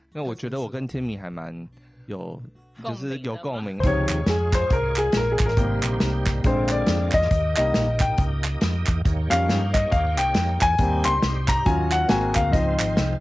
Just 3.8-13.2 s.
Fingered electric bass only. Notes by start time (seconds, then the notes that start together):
3.84 C#2
4.09 D#2
4.26 F2
4.71 C2
5.14 A#1
5.40 A1
5.57 G#1
5.84 A#1
6.02 C2
6.44 A#1
6.88 F2
7.14 E2
7.31 D#2
7.58 C2
7.76 A#1
8.18 C#2
8.62 F2
8.88 E2
9.06 D#2
9.31 F2
9.48 G2
9.92 D#2
10.18 C2
10.36 F2
10.62 E2
10.79 D#2
11.06 C#2
11.23 C2
11.66 D#2
12.10 G#1
12.36 D2
12.53 C#2
12.80 G#1
12.98 C2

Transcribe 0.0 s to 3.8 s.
因为我觉得我跟 Timmy 还蛮 有，就是有共鸣。